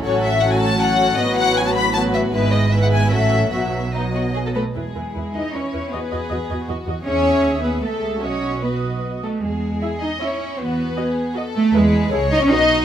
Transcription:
<<
  \new Staff \with { instrumentName = "Violin section" } { \time 3/4 \key e \major \tempo 4 = 156 cis''8 e''8 fis''16 gis''16 a''8 fis''4 | dis''8 fis''8 gis''16 a''16 b''8 a''8 e''8 | b'8 dis''8 e''16 fis''16 gis''8 e''4 | e''4 dis''4. r8 |
gis'4 e'2 | gis'2 fis'4 | gis'2 a'4 | fis'2~ fis'8 r8 |
r4 gis'4 e'4 | fis'4 gis'4 a'4 | b'4 cis''4 fis'4 | }
  \new Staff \with { instrumentName = "Violin section" } { \time 3/4 \key e \major <fis' a'>4 <fis' a'>4 <fis' a'>4 | <fis' b'>2 <fis' b'>4 | <e' b'>4 <e' b'>4 <fis' a'>4 | fis'4 dis'8 fis'8 gis'16 a'16 <a' b'>8 |
gis'4. dis''8 cis''4 | b'2 r4 | cis''4. b'8 a'4 | cis''4 b'4 r8 a'8 |
gis'4. dis''8 cis''4 | b'2 r8 a'8 | gis'4. dis''16 cis''16 dis''4 | }
  \new Staff \with { instrumentName = "Viola section" } { \time 3/4 \key e \major << { cis'4 cis'4 cis'4 | b2 b4 | b4 b4 cis'4 | b4 b4. r8 |
b'8 b'8 b'8 b'8 b'8 b'8 | dis''8 dis''8 dis''8 dis''8 dis''8 dis''8 | e''2 e''4 | dis''4 dis''4. r8 |
r4 e''4 e''4 | r4 dis''4 dis''4 | b'4 a'4 b'4 | } \\ { fis4 fis4 fis4 | fis2 fis4 | gis4 gis4 fis4 | fis4 fis4. r8 |
e'8 e'8 e'8 e'8 e'8 e'8 | fis'8 fis'8 fis'8 fis'8 fis'8 fis'8 | gis'2 a'8 gis'8 | fis'4 fis'4. r8 |
r4 e'4 e'4 | r4 fis'4 fis'4 | e'4 e'4 fis'4 | } >> }
  \new Staff \with { instrumentName = "Cello section" } { \time 3/4 \key e \major a,2. | a,2. | gis,2 a,4 | b,2~ b,8 a8 |
gis4. dis'8 cis'4 | b2 r4 | cis'4. b8 a4 | cis'4 b4 r8 a8 |
gis4. dis'8 cis'4 | b2 r8 a8 | gis4. dis'16 cis'16 dis'4 | }
  \new Staff \with { instrumentName = "Double bass section" } { \clef bass \time 3/4 \key e \major a,,2. | a,,2. | gis,,2 a,,4 | b,,2~ b,,8 r8 |
e,8 e,8 e,8 e,8 e,8 e,8 | e,8 e,8 e,8 e,8 e,8 e,8 | e,4 dis,4 cis,4 | b,,2~ b,,8 r8 |
e,4 r2 | e,4 r2 | e,4 cis,4 b,,4 | }
>>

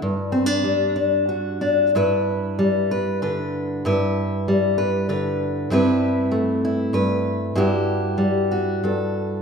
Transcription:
\new Staff \with { instrumentName = "Steel-string acoustic guitar" } { \time 3/4 \key g \major \tempo 4 = 96 << { r8 c'16 d'8. d'8 fis'8 d'8 | <e' b'>4. b'8 b'4 | <e' b'>4. b'8 b'4 | <c' e' b'>4. e'8 b'4 |
<e' fis' g'>4. fis'8 a'4 | } \\ { g,4 g2 | g,4 g4 d4 | g,4 g4 d4 | g,4 a4 g,4 |
g,4 g4 g,4 | } >> }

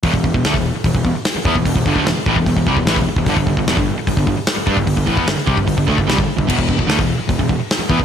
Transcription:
<<
  \new Staff \with { instrumentName = "Overdriven electric guitar" } { \clef bass \time 4/4 \key e \minor \tempo 4 = 149 <e, b,>16 <e, b,>16 <e, b,>16 <e, b,>16 <d a>16 <e, b,>8 r16 <e, b,>16 <e, b,>16 <e, b,>16 r8. <e b>16 <e, b,>16 | <e, b,>16 <e, b,>16 <g, d>16 <d a>16 <e, b,>16 r16 <a, e>16 <e, b,>16 <e, b,>16 <e, b,>16 <c g>16 <e, b,>16 <a, e>16 <e, b,>16 r16 <e, b,>16 | <g, d>16 <g, d>16 <g, d>16 <g, d>16 <e, b,>16 <g, d>8 r16 <g, d>16 <g, d>16 <g, d>16 r8. <g d'>16 <g, d>16 | <g, d>16 <g, d>16 <a, e>16 <e b>16 <g, d>16 r16 <c g>16 <g, d>16 <g, d>16 <g, d>16 <d a>16 <g, d>16 <c g>16 <g, d>16 r16 <g, d>16 |
<e, b,>16 <e, b,>16 <e, b,>16 <e, b,>16 <d a>16 <e, b,>8 r16 <e, b,>16 <e, b,>16 <e, b,>16 r8. <e b>16 <e, b,>16 | }
  \new Staff \with { instrumentName = "Overdriven electric guitar" } { \clef bass \time 4/4 \key e \minor <e, b,>16 <e, b,>16 <e, b,>16 <e, b,>16 <d a>16 <e, b,>8 r16 <e, b,>16 <e, b,>16 <e, b,>16 r8. <e b>16 <e, b,>16 | <e, b,>16 <e, b,>16 <g, d>16 <d a>16 <e, b,>16 r16 <a, e>16 <e, b,>16 <e, b,>16 <e, b,>16 <c g>16 <e, b,>16 <a, e>16 <e, b,>16 r16 <e, b,>16 | <g, d>16 <g, d>16 <g, d>16 <g, d>16 <e, b,>16 <g, d>8 r16 <g, d>16 <g, d>16 <g, d>16 r8. <g d'>16 <g, d>16 | <g, d>16 <g, d>16 <a, e>16 <e b>16 <g, d>16 r16 <c g>16 <g, d>16 <g, d>16 <g, d>16 <d a>16 <g, d>16 <c g>16 <g, d>16 r16 <g, d>16 |
<e, b,>16 <e, b,>16 <e, b,>16 <e, b,>16 <d a>16 <e, b,>8 r16 <e, b,>16 <e, b,>16 <e, b,>16 r8. <e b>16 e,16 | }
  \new Staff \with { instrumentName = "Picked electric bass" } { \clef bass \time 4/4 \key e \minor e,,16 e,,16 e,,16 e,,16 d,16 e,,8 r16 e,,16 e,,16 e,,16 r8. e,16 e,,16 | e,,16 e,,16 g,,16 d,16 e,,16 r16 a,,16 e,,16 e,,16 e,,16 c,16 e,,16 a,,16 e,,16 r16 e,,16 | g,,16 g,,16 g,,16 g,,16 e,,16 g,,8 r16 g,,16 g,,16 g,,16 r8. g,16 g,,16 | g,,16 g,,16 a,,16 e,16 g,,16 r16 c,16 g,,16 g,,16 g,,16 d,16 g,,16 c,16 g,,16 r16 g,,16 |
e,,16 e,,16 e,,16 e,,16 d,16 e,,8 r16 e,,16 e,,16 e,,16 r8. e,16 e,,16 | }
  \new DrumStaff \with { instrumentName = "Drums" } \drummode { \time 4/4 <hho bd>16 bd16 bd16 bd16 <hho sn>16 <bd sn>8. <hho bd>16 bd16 bd8 <hho sn>8 bd16 bd16 | <hho bd>16 bd16 bd16 bd16 <hho sn>8 bd16 bd16 <hho bd>16 bd16 bd16 bd16 <hho sn>16 bd8 bd16 | <hho bd>16 bd16 bd16 bd16 <hho sn>16 bd8. <hho bd>16 bd16 bd8 <hho sn>8 bd16 bd16 | <hho bd>16 bd16 bd16 bd16 <hho sn>16 sn16 bd16 bd16 <hho bd>16 bd16 bd16 bd16 <hho sn>16 bd8 bd16 |
<cymc bd>16 bd16 bd16 bd16 <hho sn>16 <bd sn>8. <hho bd>16 bd16 bd8 <hho sn>8 bd16 bd16 | }
>>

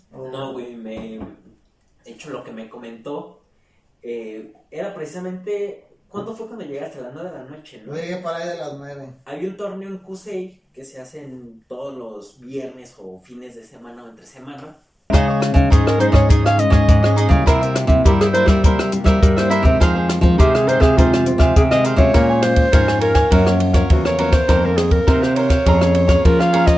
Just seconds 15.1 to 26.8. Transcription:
<<
  \new Staff \with { instrumentName = "Cavaquinho" } { \time 4/4 \key f \minor \tempo 4 = 103 <ees' aes' des'' ees''>16 <aes' des'' ees''>16 r8 <ees' aes' des'' ees''>16 <aes' des'' ees''>16 <ees' aes' des'' ees''>16 <aes' des'' ees''>16 <ees' aes' des'' ees''>16 <aes' des'' ees''>16 r16 <aes' des'' ees''>8 <aes' des'' ees''>16 <ees' aes' des'' ees''>16 <aes' des'' ees''>16 | <e' bes' c'' e''>16 <bes' c'' e''>16 r8 <e' bes' c'' e''>16 <bes' c'' e''>16 <e' bes' c'' e''>16 <bes' c'' e''>16 <e' bes' c'' e''>16 <bes' c'' e''>16 r16 <bes' c'' e''>8 <bes' c'' e''>16 <e' bes' c'' e''>16 <bes' c'' e''>16 | <ees' aes' c'' f''>16 <aes' c'' f''>16 r8 <ees' aes' c'' f''>16 <aes' c'' f''>16 <ees' aes' c'' f''>16 <aes' c'' f''>16 <ees' aes' c'' f''>16 <aes' c'' f''>16 r16 <aes' c'' f''>8 <aes' c'' f''>16 <ees' aes' c'' f''>16 <aes' c'' f''>16 | \key bes \minor <bes' des'' f'' aes''>16 <des'' f'' aes''>16 r8 <bes' des'' f'' aes''>16 <des'' f'' aes''>16 <bes' des'' f'' aes''>16 <des'' f'' aes''>16 <ges' bes' des'' f''>16 <bes' des'' f''>16 r16 <bes' des'' f''>8 <bes' des'' f''>16 <ges' bes' des'' f''>16 <bes' des'' f''>16 |
<ees' bes' c'' f''>16 <bes' c'' f''>16 r8 <ees' bes' c'' f''>16 <bes' c'' f''>16 <ees' bes' c'' f''>16 <bes' c'' f''>16 <aes' des'' f'' bes''>16 <des'' f'' bes''>16 r16 <des'' f'' bes''>8 <des'' f'' bes''>16 <aes' des'' f'' bes''>16 <des'' f'' bes''>16 | }
  \new Staff \with { instrumentName = "Clarinet" } { \time 4/4 \key f \minor r4 aes'16 bes'16 c''16 des''8 f''16 ees''4 r8 | r4 g'16 aes'16 c''8 r4 bes'16 c''16 e''8 | r4 g'16 aes'16 c''16 aes'16 f'4 aes'16 ees''8 des''16~ | \key bes \minor des''8 c''4 bes'4 r8 ges'16 des''8 c''16~ |
c''16 bes'16 aes'16 bes'8 c''16 des''4. bes'16 f''8 ees''16 | }
  \new Staff \with { instrumentName = "Nylon-string guitar" } { \time 4/4 \key f \minor << { <aes des' ees'>8. <aes des' ees'>8. <aes des' ees'>8 <aes des' ees'>8 <aes des' ees'>8. <aes des' ees'>8 <g bes e'>16~ | <g bes e'>8. <g bes e'>8. <g bes e'>8 <g bes e'>16 r16 <g bes e'>8. <g bes e'>8 <ees aes c'>16~ | <ees aes c'>8. <ees aes c'>8. <ees aes c'>8 <ees aes c'>8 <ees aes c'>8. <ees aes c'>8 <aes des' f'>16~ | \key bes \minor <aes des' f'>8 <aes des' f'>8 <aes des' f'>8. r16 <f bes des'>16 <f bes des'>8 <f bes des'>16 <f bes des'>8 <f bes des'>16 r16 |
<ees bes c'>16 <ees bes c'>16 <ees bes c'>8 <ees bes c'>8. r16 <bes des' aes'>16 <bes des' aes'>8 <bes des' aes'>16 <bes des' aes'>8 <bes des' aes'>16 r16 | } \\ { des4 aes,4 des4 aes,4 | c4 g,4 c4 g,4 | f,4 c4 f,4 c4 | bes,4 f,4 ges,4 des4 |
f,4 c4 f4 f4 | } >> }
  \new Staff \with { instrumentName = "Nylon-string guitar" } { \clef bass \time 4/4 \key f \minor des8. des16 aes,8. aes,4 aes,16 aes,8. des16 | c8. c16 g8. g4 g16 g8. c16 | f8. f16 c8. c4 c16 c8. c16 | \key bes \minor bes,4 aes,4 ges,4 e,4 |
f,4 c4 f,4 f4 | }
  \new DrumStaff \with { instrumentName = "Drums" } \drummode { \time 4/4 <hh bd ss>8 <hh ss>16 <hh bd>16 <hh bd>16 ss16 hh16 <bd ss>16 <hh bd>16 <hh ss>16 hh16 <hh bd ss>16 <hh bd>16 ss16 hh16 <hh bd>16 | <hh bd ss>16 hh16 <hh ss>16 <hh bd>16 <hh bd>16 <hh ss>16 hh16 <hh bd ss>16 <hh bd>16 ss16 hh16 <hh bd ss>16 <hh bd>16 <hh ss>16 hh16 <hh bd>16 | <hh bd ss>8 <hh ss>16 <hh bd>16 <hh bd>16 ss16 hh16 <bd ss>16 <hh bd>16 <hh ss>16 hh16 <hh bd ss>16 <hh bd>16 ss16 hh16 <hh bd>16 | <bd cymr ss>8 <cymr ss>16 <bd cymr>16 <bd cymr ss>16 ss16 cymr16 <bd cymr ss>16 <bd cymr>16 ss16 cymr16 <bd cymr ss>16 <bd cymr>16 ss16 cymr16 <bd cymr ss>16 |
<bd cymr ss>8 <cymr ss>16 <bd cymr>16 <bd cymr ss>16 ss16 cymr16 <bd cymr ss>16 <bd cymr>16 ss16 cymr16 <bd cymr ss>16 <bd cymr>16 ss16 cymr16 <bd cymr ss>16 | }
>>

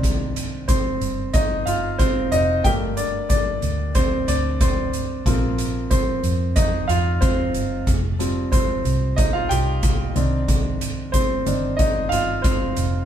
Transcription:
<<
  \new Staff \with { instrumentName = "Grand piano" } { \time 4/4 \key f \mixolydian \tempo 4 = 92 r4 <c' c''>4 <ees' ees''>8 <f' f''>8 <c' c''>8 <ees' ees''>8 | <g' g''>8 <d' d''>8 <d' d''>4 <c' c''>8 <d' d''>8 <c' c''>8. r16 | r4 <c' c''>4 <ees' ees''>8 <f' f''>8 <c' c''>8. r16 | r4 <c' c''>4 <ees' ees''>16 <f' f''>16 <g' g''>4 r8 |
r4 <c' c''>4 <ees' ees''>8 <f' f''>8 <c' c''>8. r16 | }
  \new Staff \with { instrumentName = "Grand piano" } { \time 4/4 \key f \mixolydian <ees c' d'>8 r2. r8 | <g a bes>1 | <f bes c'>4. r2 r8 | r8 <f g c'>8 r2 r8 <ees c' d'>8 |
r4. <ees c' d'>8 r2 | }
  \new Staff \with { instrumentName = "Fingered electric bass" } { \clef bass \time 4/4 \key f \mixolydian c,4. g,,4 g,,4 f,,8 | g,,4. d,4 d,4. | bes,,4. f,4 f,4 g,,8 | f,,4. c,4 c,4 c,8~ |
c,4. g,,4 g,,4 f,,8 | }
  \new DrumStaff \with { instrumentName = "Drums" } \drummode { \time 4/4 <hh bd>8 hh8 <hh bd>8 hh8 <hh bd>8 hh8 <hh bd>8 hh8 | <hh bd>8 hh8 <hh bd>8 hh8 <hh bd>8 hh8 <hh bd>8 hh8 | <hh bd>8 hh8 <hh bd>8 hh8 <hh bd>8 hh8 <hh bd>8 hh8 | <hh bd>8 hh8 <hh bd>8 hh8 <hh bd>8 hh8 <hh bd>8 hh8 |
<hh bd>8 hh8 <hh bd>8 hh8 <hh bd>8 hh8 <hh bd>8 hh8 | }
>>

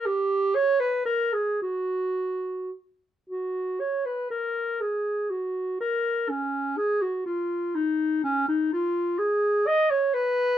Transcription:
\new Staff \with { instrumentName = "Clarinet" } { \time 3/4 \key fis \major \tempo 4 = 121 g'4 cis''8 b'8 ais'8 gis'8 | fis'2 r4 | \key aes \dorian ges'4 des''8 ces''8 bes'4 | aes'4 ges'4 bes'4 |
des'4 aes'8 ges'8 f'4 | ees'4 des'8 ees'8 f'4 | \key b \lydian gis'4 dis''8 cis''8 b'4 | }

